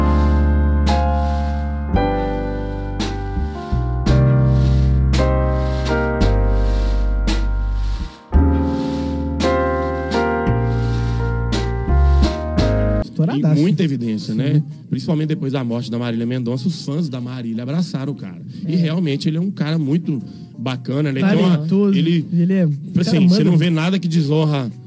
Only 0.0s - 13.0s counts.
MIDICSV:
0, 0, Header, 1, 5, 480
1, 0, Start_track
1, 0, Tempo, 1065719
1, 1838, Time_signature, 4, 2, 24, 8
1, 5866, End_track
2, 0, Start_track
2, 0, Title_t, "Grand piano"
2, 0, Program_c, 0, 0
2, 0, Note_on_c, 0, 53, 54
2, 0, Note_on_c, 0, 56, 47
2, 0, Note_on_c, 0, 60, 51
2, 0, Note_on_c, 0, 62, 57
2, 0, Note_on_c, 0, 65, 54
2, 0, Note_on_c, 0, 68, 58
2, 0, Note_on_c, 0, 72, 77
2, 2, Control_c, 0, 64, 127
2, 399, Note_off_c, 0, 72, 0
2, 400, Note_on_c, 0, 80, 78
2, 402, Note_on_c, 0, 77, 54
2, 406, Note_on_c, 0, 72, 57
2, 844, Note_off_c, 0, 53, 0
2, 850, Note_on_c, 0, 53, 39
2, 859, Note_off_c, 0, 77, 0
2, 860, Note_off_c, 0, 65, 0
2, 861, Note_off_c, 0, 72, 0
2, 862, Note_off_c, 0, 68, 0
2, 867, Note_on_c, 0, 55, 39
2, 872, Note_off_c, 0, 56, 0
2, 877, Control_c, 0, 64, 0
2, 880, Note_off_c, 0, 60, 0
2, 883, Note_on_c, 0, 79, 79
2, 884, Note_on_c, 0, 59, 39
2, 886, Note_on_c, 0, 71, 53
2, 887, Note_off_c, 0, 62, 0
2, 888, Note_on_c, 0, 74, 57
2, 890, Note_off_c, 0, 80, 0
2, 901, Note_on_c, 0, 62, 47
2, 968, Control_c, 0, 64, 127
2, 1358, Note_on_c, 0, 67, 42
2, 1599, Note_on_c, 0, 65, 39
2, 1674, Note_off_c, 0, 79, 0
2, 1746, Note_off_c, 0, 67, 0
2, 1826, Note_off_c, 0, 71, 0
2, 1827, Note_off_c, 0, 53, 0
2, 1827, Note_off_c, 0, 74, 0
2, 1828, Note_off_c, 0, 55, 0
2, 1830, Note_on_c, 0, 51, 60
2, 1834, Note_on_c, 0, 55, 52
2, 1843, Control_c, 0, 64, 0
2, 1844, Note_off_c, 0, 59, 0
2, 1844, Note_on_c, 0, 58, 50
2, 1850, Note_on_c, 0, 74, 66
2, 1852, Note_off_c, 0, 62, 0
2, 1908, Control_c, 0, 64, 127
2, 1941, Note_off_c, 0, 65, 0
2, 2335, Note_on_c, 0, 72, 69
2, 2336, Note_on_c, 0, 60, 55
2, 2337, Note_on_c, 0, 67, 56
2, 2338, Note_on_c, 0, 63, 54
2, 2628, Note_off_c, 0, 72, 0
2, 2629, Note_off_c, 0, 60, 0
2, 2630, Note_off_c, 0, 63, 0
2, 2630, Note_off_c, 0, 67, 0
2, 2651, Note_on_c, 0, 70, 63
2, 2653, Note_off_c, 0, 58, 0
2, 2653, Note_on_c, 0, 67, 50
2, 2656, Note_on_c, 0, 63, 51
2, 2660, Note_on_c, 0, 58, 50
2, 2792, Note_off_c, 0, 58, 0
2, 2798, Note_on_c, 0, 58, 42
2, 2805, Note_on_c, 0, 60, 37
2, 2806, Note_off_c, 0, 63, 0
2, 2813, Note_on_c, 0, 63, 43
2, 3375, Note_off_c, 0, 70, 0
2, 3376, Note_off_c, 0, 67, 0
2, 3749, Note_on_c, 0, 53, 52
2, 3751, Note_off_c, 0, 55, 0
2, 3752, Note_off_c, 0, 51, 0
2, 3756, Note_off_c, 0, 58, 0
2, 3757, Note_on_c, 0, 55, 45
2, 3758, Note_off_c, 0, 60, 0
2, 3761, Control_c, 0, 64, 0
2, 3762, Note_off_c, 0, 74, 0
2, 3763, Note_off_c, 0, 63, 0
2, 3765, Note_on_c, 0, 60, 45
2, 3772, Note_on_c, 0, 49, 58
2, 3831, Control_c, 0, 64, 127
2, 4242, Note_off_c, 0, 60, 0
2, 4248, Note_on_c, 0, 67, 65
2, 4249, Note_on_c, 0, 60, 63
2, 4249, Note_on_c, 0, 65, 61
2, 4251, Note_on_c, 0, 72, 78
2, 4543, Note_off_c, 0, 60, 0
2, 4543, Note_off_c, 0, 65, 0
2, 4543, Note_off_c, 0, 67, 0
2, 4544, Note_off_c, 0, 72, 0
2, 4566, Note_on_c, 0, 70, 70
2, 4568, Note_on_c, 0, 65, 52
2, 4568, Note_on_c, 0, 67, 57
2, 4569, Note_on_c, 0, 58, 54
2, 5035, Note_off_c, 0, 70, 0
2, 5042, Note_on_c, 0, 70, 45
2, 5191, Note_off_c, 0, 67, 0
2, 5198, Note_on_c, 0, 67, 49
2, 5288, Note_off_c, 0, 70, 0
2, 5290, Note_off_c, 0, 65, 0
2, 5291, Note_off_c, 0, 58, 0
2, 5354, Note_on_c, 0, 65, 53
2, 5505, Note_off_c, 0, 67, 0
2, 5516, Note_on_c, 0, 63, 53
2, 5603, Note_off_c, 0, 65, 0
2, 5660, Note_on_c, 0, 56, 54
2, 5666, Note_off_c, 0, 53, 0
2, 5668, Note_on_c, 0, 58, 48
2, 5670, Note_off_c, 0, 55, 0
2, 5675, Control_c, 0, 64, 0
2, 5677, Note_off_c, 0, 63, 0
2, 5678, Note_off_c, 0, 49, 0
2, 5679, Note_on_c, 0, 60, 51
2, 5684, Note_on_c, 0, 63, 59
2, 5747, Control_c, 0, 64, 127
2, 5866, Note_off_c, 0, 56, 0
2, 5866, Note_off_c, 0, 58, 0
2, 5866, Note_off_c, 0, 60, 0
2, 5866, Note_off_c, 0, 63, 0
2, 5866, End_track
3, 0, Start_track
3, 0, Title_t, "Upright bass"
3, 0, Program_c, 1, 32
3, 0, Note_on_c, 1, 38, 75
3, 854, Note_off_c, 1, 38, 0
3, 873, Note_on_c, 1, 31, 72
3, 1499, Note_off_c, 1, 31, 0
3, 1515, Note_on_c, 1, 38, 51
3, 1665, Note_off_c, 1, 38, 0
3, 1673, Note_on_c, 1, 35, 57
3, 1824, Note_off_c, 1, 35, 0
3, 1832, Note_on_c, 1, 36, 79
3, 2777, Note_off_c, 1, 36, 0
3, 2795, Note_on_c, 1, 31, 73
3, 3586, Note_off_c, 1, 31, 0
3, 3755, Note_on_c, 1, 39, 79
3, 4695, Note_off_c, 1, 39, 0
3, 4714, Note_on_c, 1, 34, 81
3, 5333, Note_off_c, 1, 34, 0
3, 5350, Note_on_c, 1, 37, 60
3, 5498, Note_off_c, 1, 37, 0
3, 5507, Note_on_c, 1, 39, 67
3, 5657, Note_off_c, 1, 39, 0
3, 5667, Note_on_c, 1, 32, 83
3, 5866, Note_off_c, 1, 32, 0
3, 5866, End_track
4, 0, Start_track
4, 0, Title_t, "Muted upright bass strokes"
4, 3603, Note_on_c, 9, 29, 39
4, 3648, Note_off_c, 9, 29, 0
4, 5866, End_track
5, 0, Start_track
5, 0, Title_t, "Drums"
5, 388, Note_on_c, 9, 25, 33
5, 388, Note_on_c, 9, 38, 44
5, 388, Note_on_c, 9, 44, 50
5, 434, Note_off_c, 9, 38, 0
5, 434, Note_off_c, 9, 44, 0
5, 869, Note_off_c, 9, 25, 0
5, 869, Note_on_c, 9, 25, 28
5, 1349, Note_off_c, 9, 25, 0
5, 1349, Note_on_c, 9, 25, 31
5, 1349, Note_on_c, 9, 38, 41
5, 1349, Note_on_c, 9, 44, 47
5, 1394, Note_off_c, 9, 38, 0
5, 1394, Note_off_c, 9, 44, 0
5, 1829, Note_off_c, 9, 25, 0
5, 1829, Note_on_c, 9, 25, 33
5, 1829, Note_on_c, 9, 38, 29
5, 1874, Note_off_c, 9, 38, 0
5, 2311, Note_off_c, 9, 25, 0
5, 2311, Note_on_c, 9, 25, 36
5, 2311, Note_on_c, 9, 38, 48
5, 2311, Note_on_c, 9, 44, 64
5, 2356, Note_off_c, 9, 38, 0
5, 2356, Note_off_c, 9, 44, 0
5, 2635, Note_on_c, 9, 38, 27
5, 2680, Note_off_c, 9, 38, 0
5, 2795, Note_off_c, 9, 25, 0
5, 2795, Note_on_c, 9, 25, 37
5, 2795, Note_on_c, 9, 38, 30
5, 2840, Note_off_c, 9, 38, 0
5, 3276, Note_off_c, 9, 25, 0
5, 3276, Note_on_c, 9, 25, 36
5, 3276, Note_on_c, 9, 38, 48
5, 3276, Note_on_c, 9, 44, 58
5, 3321, Note_off_c, 9, 38, 0
5, 3321, Note_off_c, 9, 44, 0
5, 3753, Note_off_c, 9, 25, 0
5, 3753, Note_on_c, 9, 25, 36
5, 4233, Note_off_c, 9, 25, 0
5, 4233, Note_on_c, 9, 25, 38
5, 4233, Note_on_c, 9, 38, 46
5, 4233, Note_on_c, 9, 44, 57
5, 4278, Note_off_c, 9, 38, 0
5, 4278, Note_off_c, 9, 44, 0
5, 4553, Note_on_c, 9, 38, 28
5, 4598, Note_off_c, 9, 38, 0
5, 4711, Note_off_c, 9, 25, 0
5, 4711, Note_on_c, 9, 25, 42
5, 5189, Note_off_c, 9, 25, 0
5, 5189, Note_on_c, 9, 25, 35
5, 5189, Note_on_c, 9, 38, 48
5, 5189, Note_on_c, 9, 44, 52
5, 5234, Note_off_c, 9, 38, 0
5, 5234, Note_off_c, 9, 44, 0
5, 5504, Note_on_c, 9, 38, 28
5, 5549, Note_off_c, 9, 38, 0
5, 5663, Note_off_c, 9, 25, 0
5, 5663, Note_on_c, 9, 25, 37
5, 5663, Note_on_c, 9, 38, 31
5, 5708, Note_off_c, 9, 38, 0
5, 5866, Note_off_c, 9, 25, 0
5, 5866, End_track
0, 0, End_of_file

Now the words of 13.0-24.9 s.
em muita evidência, né? Principalmente depois da morte da Marília Mendonça, os fãs da Marília abraçaram o cara. E realmente ele é um cara muito bacana, né? Ele, uma- ele, Ele é. tipo assim, você não vê nada que desonra